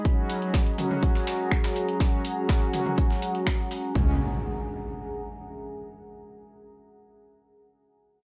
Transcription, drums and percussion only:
0.05 kick loud
0.05 closed hi-hat medium
0.30 closed hi-hat medium
0.30 open hi-hat loud
0.42 closed hi-hat soft
0.54 kick loud
0.54 snare loud
0.54 closed hi-hat medium
0.67 closed hi-hat soft
0.78 closed hi-hat medium
0.78 open hi-hat medium
0.78 mid tom medium
0.91 mid tom medium
1.03 kick loud
1.03 closed hi-hat medium
1.15 snare soft
1.27 snare loud
1.27 closed hi-hat medium
1.27 open hi-hat medium
1.51 finger snap loud
1.51 kick loud
1.51 closed hi-hat medium
1.64 snare loud
1.64 closed hi-hat medium
1.76 open hi-hat medium
1.89 closed hi-hat medium
2.00 kick loud
2.00 snare loud
2.00 closed hi-hat medium
2.25 closed hi-hat medium
2.25 open hi-hat loud
2.49 kick loud
2.49 snare loud
2.49 closed hi-hat medium
2.73 closed hi-hat medium
2.73 open hi-hat medium
2.73 mid tom medium
2.86 mid tom medium
2.98 kick loud
2.98 closed hi-hat medium
3.10 snare soft
3.22 closed hi-hat medium
3.22 open hi-hat loud
3.35 closed hi-hat soft
3.47 finger snap loud
3.47 kick loud
3.47 snare loud
3.47 closed hi-hat medium
3.71 open hi-hat medium
3.95 kick loud

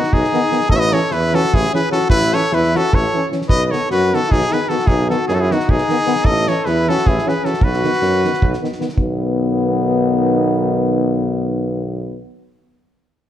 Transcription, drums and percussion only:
0.03 snare soft
0.13 kick medium
0.24 snare soft
0.34 snare soft
0.52 snare soft
0.61 snare soft
0.69 kick medium
0.93 snare soft
1.11 snare soft
1.34 snare soft
1.45 snare soft
1.54 kick loud
1.65 snare soft
1.75 snare soft
1.92 snare soft
2.01 snare soft
2.10 kick loud
2.22 snare soft
2.34 snare soft
2.52 snare soft
2.63 snare soft
2.75 snare soft
2.93 kick loud
3.32 snare soft
3.42 snare soft
3.49 kick loud
3.73 snare soft
3.91 snare soft
4.14 snare soft
4.23 snare soft
4.32 kick medium
4.41 snare soft
4.53 snare soft
4.70 snare soft
4.79 snare soft
4.87 kick loud
5.10 snare soft
5.28 snare soft
5.51 snare soft
5.60 snare soft
5.69 kick medium
5.78 snare soft
5.89 snare soft
6.07 snare soft
6.16 snare soft
6.25 kick loud
6.47 snare soft
6.66 snare soft
6.89 snare soft
6.98 snare soft
7.07 kick loud
7.18 snare soft
7.29 snare soft
7.45 snare soft
7.54 snare soft
7.61 kick loud
7.73 snare soft
7.84 snare soft
7.93 snare soft
8.02 snare soft
8.24 snare soft
8.33 snare soft
8.42 kick loud
8.53 snare soft
8.64 snare soft
8.72 snare soft
8.81 snare soft
8.89 snare soft
8.97 kick medium

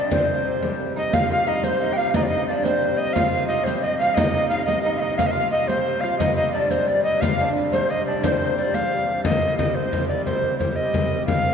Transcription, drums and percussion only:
0.11 frame drum medium
0.29 frame drum soft
0.63 frame drum medium
0.80 frame drum soft
1.13 riq medium
1.13 frame drum medium
1.30 frame drum soft
1.47 riq soft
1.64 riq medium
1.64 frame drum medium
1.80 riq soft
2.14 riq medium
2.14 frame drum medium
2.32 frame drum soft
2.48 riq soft
2.48 frame drum soft
2.65 riq medium
2.65 frame drum medium
2.82 riq soft
3.16 riq medium
3.16 frame drum medium
3.50 riq soft
3.50 frame drum soft
3.66 riq soft
3.66 frame drum medium
3.85 riq soft
4.17 riq medium
4.17 frame drum medium
4.34 riq soft
4.34 frame drum soft
4.51 riq soft
4.68 riq medium
4.68 frame drum medium
4.85 frame drum soft
5.02 frame drum soft
5.19 riq medium
5.19 frame drum medium
5.36 frame drum soft
5.53 riq soft
5.53 frame drum soft
5.69 riq medium
5.69 frame drum medium
5.86 riq soft
6.20 riq medium
6.20 frame drum medium
6.38 frame drum soft
6.54 riq soft
6.54 frame drum soft
6.71 riq soft
6.71 frame drum medium
6.88 riq soft
7.22 riq medium
7.22 frame drum medium
7.40 frame drum soft
7.56 riq soft
7.56 frame drum soft
7.73 riq soft
7.73 frame drum medium
7.90 riq soft
8.24 riq medium
8.24 frame drum medium
8.41 riq soft
8.58 riq soft
8.74 riq soft
8.74 frame drum medium
8.92 riq soft
9.09 frame drum soft
9.25 frame drum loud
9.59 frame drum medium
9.93 frame drum medium
10.27 frame drum medium
10.60 frame drum medium
10.94 frame drum medium
11.28 frame drum medium

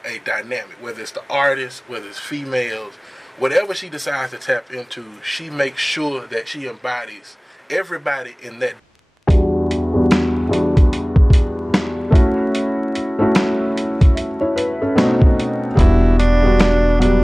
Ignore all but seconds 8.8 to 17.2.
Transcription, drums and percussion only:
9.29 kick loud
9.29 closed hi-hat medium
9.71 closed hi-hat medium
10.11 finger snap medium
10.11 snare loud
10.11 closed hi-hat medium
10.53 closed hi-hat medium
10.77 kick medium
10.77 closed hi-hat soft
10.93 closed hi-hat medium
11.16 kick medium
11.30 kick medium
11.30 closed hi-hat medium
11.74 finger snap medium
11.74 snare medium
11.74 closed hi-hat medium
12.12 kick loud
12.12 closed hi-hat medium
12.55 closed hi-hat medium
12.95 closed hi-hat medium
13.35 finger snap medium
13.35 snare loud
13.35 closed hi-hat medium
13.77 closed hi-hat medium
14.01 kick medium
14.01 closed hi-hat soft
14.17 closed hi-hat medium
14.58 closed hi-hat medium
14.98 finger snap medium
14.98 snare medium
14.98 closed hi-hat medium
15.22 kick medium
15.39 closed hi-hat medium
15.77 kick loud
15.77 closed hi-hat medium
16.20 closed hi-hat medium
16.60 finger snap medium
16.60 snare loud
16.60 closed hi-hat medium
17.02 closed hi-hat medium

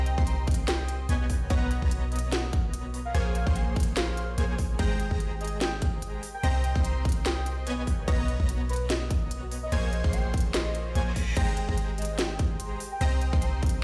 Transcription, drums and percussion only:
0.06 closed hi-hat medium
0.18 kick loud
0.27 closed hi-hat medium
0.47 kick loud
0.47 closed hi-hat medium
0.51 closed hi-hat medium
0.54 closed hi-hat medium
0.68 snare loud
0.68 closed hi-hat medium
0.88 closed hi-hat medium
1.09 closed hi-hat medium
1.30 kick medium
1.30 open hi-hat medium
1.50 kick loud
1.50 closed hi-hat medium
1.71 closed hi-hat medium
1.82 kick medium
1.91 closed hi-hat medium
2.12 closed hi-hat medium
2.16 closed hi-hat medium
2.19 closed hi-hat medium
2.32 snare loud
2.32 closed hi-hat medium
2.53 kick loud
2.53 closed hi-hat medium
2.74 closed hi-hat medium
2.94 open hi-hat medium
3.15 closed hi-hat medium
3.35 closed hi-hat medium
3.47 kick loud
3.56 closed hi-hat medium
3.76 kick loud
3.76 closed hi-hat soft
3.80 closed hi-hat medium
3.83 closed hi-hat medium
3.97 snare loud
3.97 closed hi-hat medium
4.17 closed hi-hat medium
4.38 closed hi-hat medium
4.58 kick medium
4.58 open hi-hat medium
4.79 kick loud
4.79 closed hi-hat medium
4.79 crash soft
5.00 closed hi-hat medium
5.11 kick medium
5.20 closed hi-hat medium
5.41 closed hi-hat soft
5.45 closed hi-hat medium
5.48 closed hi-hat medium
5.61 snare loud
5.61 closed hi-hat medium
5.82 kick loud
5.82 closed hi-hat medium
6.02 closed hi-hat medium
6.23 open hi-hat medium
6.43 closed hi-hat medium
6.43 crash soft
6.64 closed hi-hat medium
6.75 kick loud
6.85 closed hi-hat medium
7.05 kick loud
7.05 closed hi-hat soft
7.09 closed hi-hat medium
7.12 closed hi-hat medium
7.26 snare loud
7.26 closed hi-hat medium
7.46 closed hi-hat medium
7.67 closed hi-hat medium
7.87 kick medium
7.87 open hi-hat medium
8.08 kick loud
8.08 closed hi-hat medium
8.08 crash soft
8.28 closed hi-hat medium
8.40 kick medium
8.49 closed hi-hat medium
8.69 closed hi-hat soft
8.73 closed hi-hat medium
8.76 closed hi-hat medium
8.90 snare loud
8.90 closed hi-hat medium
9.11 kick loud
9.11 closed hi-hat medium
9.31 closed hi-hat medium
9.52 open hi-hat loud
9.72 closed hi-hat medium
9.72 crash soft
9.93 closed hi-hat medium
10.04 kick loud
10.13 closed hi-hat medium
10.34 kick loud
10.34 closed hi-hat medium
10.38 closed hi-hat medium
10.40 closed hi-hat medium
10.54 snare loud
10.54 closed hi-hat medium
10.75 closed hi-hat medium
10.95 closed hi-hat medium
11.16 kick medium
11.16 open hi-hat loud
11.37 kick loud
11.37 closed hi-hat medium
11.37 crash medium
11.37 crash soft
11.57 closed hi-hat medium
11.69 kick medium
11.78 closed hi-hat medium
11.98 closed hi-hat medium
12.02 closed hi-hat medium
12.05 closed hi-hat medium
12.19 snare loud
12.19 closed hi-hat medium
12.39 kick loud
12.39 closed hi-hat medium
12.60 closed hi-hat medium
12.80 open hi-hat loud
13.01 closed hi-hat medium
13.01 crash soft
13.21 closed hi-hat medium
13.33 kick loud
13.42 closed hi-hat medium
13.63 kick loud
13.63 closed hi-hat medium
13.66 closed hi-hat medium
13.69 closed hi-hat medium

